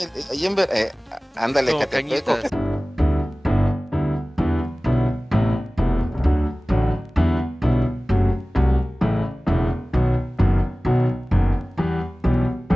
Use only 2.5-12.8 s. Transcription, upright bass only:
2.52 2.71 G1 loud
2.98 3.18 D2 loud
3.45 3.65 G1 loud
4.38 4.58 E2 loud
4.84 5.04 B1 loud
5.31 5.51 A1 loud
5.78 5.97 E1 loud
6.07 6.12 B1 medium
6.12 6.17 C2 medium
6.17 6.23 C#2 medium
6.24 6.43 D2 loud
6.69 6.89 A1 loud
7.16 7.36 E2 loud
7.62 7.82 B1 loud
8.09 8.28 F#1 loud
8.56 8.75 C2 loud
9.01 9.20 A1 loud
9.48 9.67 E1 loud
9.94 10.13 B1 loud
10.39 10.59 F#1 loud
10.85 11.05 B1 loud
11.31 11.51 F#1 loud
11.77 11.97 E2 medium
12.24 12.44 B1 loud
12.71 12.75 A1 medium

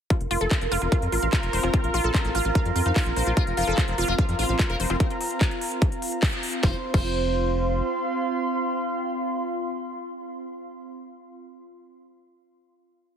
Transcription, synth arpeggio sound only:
0.10 0.18 F4 medium
0.31 0.38 F4 loud
0.41 0.46 A4 loud
0.51 0.54 F4 medium
0.72 0.76 F4 loud
0.82 0.89 F4 medium
0.92 0.97 F5 medium
1.12 1.17 F4 medium
1.23 1.30 F5 medium
1.33 1.36 F4 medium
1.53 1.58 C5 medium
1.63 1.71 F4 medium
1.74 1.81 F4 medium
1.94 2.01 F4 loud
2.04 2.09 A4 loud
2.14 2.17 F4 medium
2.35 2.40 F4 loud
2.45 2.52 F4 medium
2.55 2.60 F5 medium
2.76 2.80 F4 medium
2.86 2.93 F5 medium
2.96 2.99 F4 medium
3.16 3.21 C5 medium
3.27 3.34 F4 medium
3.57 3.64 F4 loud
3.67 3.72 A4 loud
3.78 3.81 F4 medium
3.98 4.03 F4 loud
4.08 4.15 F4 medium
4.19 4.23 F5 medium
4.39 4.44 F4 medium
4.49 4.56 F5 medium
4.59 4.62 F4 medium
4.80 4.85 C5 medium
4.90 4.97 F4 medium
6.63 6.75 F4 medium
6.94 7.05 F4 loud

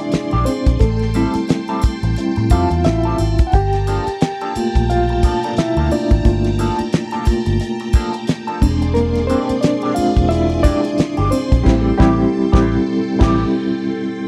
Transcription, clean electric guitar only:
0.13 muted clean electric guitar stroke soft
0.33 0.46 E3 medium
0.33 0.46 G#3 medium
0.33 0.46 D4 medium
0.33 0.46 G4 medium
0.67 muted clean electric guitar stroke soft
1.15 1.33 G3 medium
1.15 1.33 C4 medium
1.15 1.33 E4 medium
1.15 1.33 A4 medium
1.49 muted clean electric guitar stroke soft
1.69 1.82 G3 medium
1.69 1.82 C4 medium
1.69 1.82 E4 medium
1.69 1.82 A4 medium
1.84 muted clean electric guitar stroke soft
2.04 muted clean electric guitar stroke soft
2.18 muted clean electric guitar stroke soft
2.37 muted clean electric guitar stroke soft
2.51 2.69 G3 medium
2.51 2.69 C4 medium
2.51 2.69 E4 medium
2.51 2.70 A4 medium
2.71 muted clean electric guitar stroke soft
2.86 muted clean electric guitar stroke soft
3.05 3.19 G3 medium
3.05 3.19 C4 medium
3.05 3.18 E4 medium
3.05 3.18 A4 medium
3.21 muted clean electric guitar stroke soft
3.40 muted clean electric guitar stroke soft
3.87 4.05 F3 medium
3.87 4.05 A#3 medium
3.87 4.06 D4 medium
3.87 4.06 A4 medium
4.22 muted clean electric guitar stroke soft
4.42 4.55 F3 medium
4.42 4.55 A#3 medium
4.42 4.54 D4 medium
4.42 4.54 A4 medium
4.76 muted clean electric guitar stroke soft
4.90 muted clean electric guitar stroke soft
5.10 muted clean electric guitar stroke soft
5.24 5.38 F3 medium
5.24 5.38 A#3 medium
5.24 5.38 D4 medium
5.24 5.38 A4 medium
5.44 5.54 F3 soft
5.44 5.54 A#3 soft
5.44 5.54 D4 medium
5.44 5.54 A4 medium
5.77 5.91 F3 medium
5.77 5.90 A#3 medium
5.77 5.90 D4 medium
5.77 5.90 A4 medium
5.92 muted clean electric guitar stroke soft
6.12 muted clean electric guitar stroke soft
6.59 6.77 F3 medium
6.59 6.77 A#3 medium
6.59 6.77 D4 medium
6.59 6.77 A4 medium
6.93 muted clean electric guitar stroke soft
7.12 7.26 F3 medium
7.12 7.26 A#3 medium
7.12 7.25 D4 medium
7.12 7.25 A4 medium
7.27 muted clean electric guitar stroke soft
7.46 muted clean electric guitar stroke soft
7.61 muted clean electric guitar stroke soft
7.81 muted clean electric guitar stroke soft
7.95 8.12 F3 medium
7.95 8.12 A#3 medium
7.95 8.12 D4 medium
7.95 8.13 A4 medium
8.14 muted clean electric guitar stroke soft
8.28 muted clean electric guitar stroke soft
8.47 8.61 F3 medium
8.47 8.61 A#3 medium
8.47 8.61 D4 medium
8.47 8.60 A4 medium
8.61 muted clean electric guitar stroke soft
8.82 muted clean electric guitar stroke soft
9.29 9.47 E3 medium
9.29 9.47 G#3 medium
9.29 9.48 D4 medium
9.29 9.48 G4 medium
9.64 muted clean electric guitar stroke soft
9.83 9.95 E3 medium
9.83 9.96 G#3 medium
9.83 9.96 D4 medium
9.83 9.96 G4 medium
9.96 muted clean electric guitar stroke soft
10.16 muted clean electric guitar stroke soft
10.30 muted clean electric guitar stroke soft
10.49 muted clean electric guitar stroke medium
10.64 10.82 E3 medium
10.64 10.82 G#3 medium
10.64 10.83 D4 medium
10.64 10.82 G4 loud
10.84 muted clean electric guitar stroke soft
10.97 muted clean electric guitar stroke soft
11.17 11.31 E3 medium
11.17 11.31 G#3 medium
11.17 11.31 D4 medium
11.17 11.31 G4 medium
11.52 muted clean electric guitar stroke soft
11.65 11.90 E3 medium
11.65 11.90 A3 medium
11.65 11.90 C4 medium
11.65 11.91 G4 medium
11.99 12.24 E3 medium
11.99 12.24 A3 loud
11.99 12.24 C4 loud
11.99 12.24 G4 loud
12.52 12.76 E3 loud
12.52 12.75 A3 medium
12.52 12.75 C4 loud
12.52 12.75 G4 medium
13.20 13.43 E3 loud
13.20 13.43 A3 loud
13.20 13.43 C4 loud
13.20 13.44 G4 medium

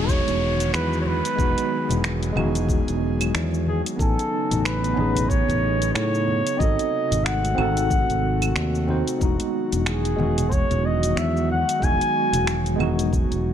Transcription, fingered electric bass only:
0.00 0.21 E1 medium
0.27 0.70 E1 medium
0.73 1.19 E2 medium
1.38 1.54 E1 loud
1.90 2.32 E1 medium
2.36 2.82 E1 loud
2.88 3.30 E1 medium
3.34 3.80 E2 medium
3.99 4.15 A1 loud
4.51 4.93 A1 medium
4.97 5.43 A1 medium
5.49 5.91 A1 medium
5.95 6.41 A2 medium
6.60 6.75 G#1 loud
7.11 7.54 G#1 medium
7.58 8.04 G#1 medium
8.09 8.52 G#1 medium
8.56 9.02 D#2 medium
9.21 9.37 E1 loud
9.72 10.15 E1 medium
10.18 10.65 E1 medium
10.69 11.12 E1 medium
11.16 11.62 E2 medium
11.82 11.97 E1 loud
12.33 12.75 E1 medium
12.79 13.25 E1 loud
13.31 13.54 E1 medium

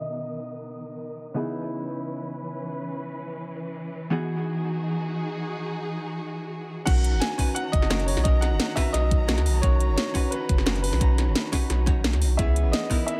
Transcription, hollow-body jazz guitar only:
0.00 1.33 B2 medium
0.00 1.34 D#3 medium
0.00 1.33 C#4 medium
0.00 1.34 F#4 medium
0.00 1.34 A#4 medium
1.34 4.09 C#3 medium
1.34 4.09 B3 medium
1.34 4.09 D#4 medium
1.34 4.10 E4 medium
1.34 4.10 G#4 medium
4.10 6.85 E3 medium
4.10 6.85 B3 medium
4.10 6.85 D#4 medium
4.10 6.85 F#4 medium
4.10 6.86 G#4 medium
6.86 7.36 C#4 medium
6.86 7.37 D#4 medium
6.86 7.37 F#4 medium
6.86 7.37 A#4 medium
7.38 7.88 C#4 medium
7.38 7.88 D#4 medium
7.38 7.89 F#4 medium
7.38 7.89 B4 medium
7.90 8.23 C#4 medium
7.90 8.23 D#4 medium
7.90 8.23 F#4 medium
7.90 8.23 A#4 medium
8.24 8.74 C#4 medium
8.24 8.75 D#4 medium
8.24 8.75 F#4 medium
8.24 8.75 A#4 medium
8.76 9.26 C#4 medium
8.76 9.26 D#4 medium
8.76 9.27 F#4 medium
8.76 9.27 B4 loud
9.28 9.61 C#4 medium
9.28 9.61 D#4 medium
9.28 9.61 F#4 medium
9.28 9.61 A#4 medium
9.62 10.12 C#4 medium
9.62 10.13 D#4 medium
9.62 10.13 F#4 medium
9.62 10.13 A#4 medium
10.14 10.64 C#4 medium
10.14 10.64 D#4 medium
10.14 10.65 F#4 medium
10.14 10.65 B4 medium
10.66 10.99 C#4 medium
10.66 10.99 D#4 medium
10.66 10.99 F#4 medium
10.66 10.99 A#4 medium
11.00 11.50 C#4 medium
11.00 11.51 D#4 medium
11.00 11.51 F#4 medium
11.00 11.51 A#5 medium
11.52 11.85 C#4 medium
11.52 11.86 D#4 medium
11.52 11.86 F#4 medium
11.52 11.86 B4 medium
11.86 12.36 C#4 loud
11.86 12.37 D#4 medium
11.86 12.37 F#4 medium
11.86 12.37 C#5 loud
12.38 12.88 B3 medium
12.38 12.89 C#4 medium
12.38 12.89 E4 medium
12.38 12.89 G#4 medium
12.90 13.20 B3 medium
12.90 13.20 D#4 medium
12.90 13.20 E4 medium
12.90 13.20 A#4 medium

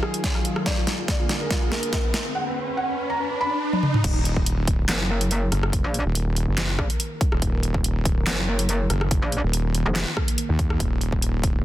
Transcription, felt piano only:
0.03 0.58 G#4 medium
0.66 0.75 D5 loud
0.77 0.85 F4 medium
0.87 0.96 F4 medium
0.98 1.06 F4 medium
1.08 1.17 D5 medium
1.20 1.27 F4 medium
1.29 1.38 F4 medium
1.41 1.48 A#4 medium
1.51 1.59 F4 medium
1.62 1.69 F4 medium
1.72 2.27 A#4 medium
2.35 2.44 F#5 medium
2.46 2.54 B4 medium
2.56 2.65 B4 medium
2.67 2.75 B4 medium
2.77 2.86 F#5 medium
2.88 2.96 B4 medium
2.98 3.07 B4 medium
3.10 3.17 A#5 medium
3.20 3.28 B4 medium
3.31 3.38 B4 medium
3.41 3.96 B5 loud

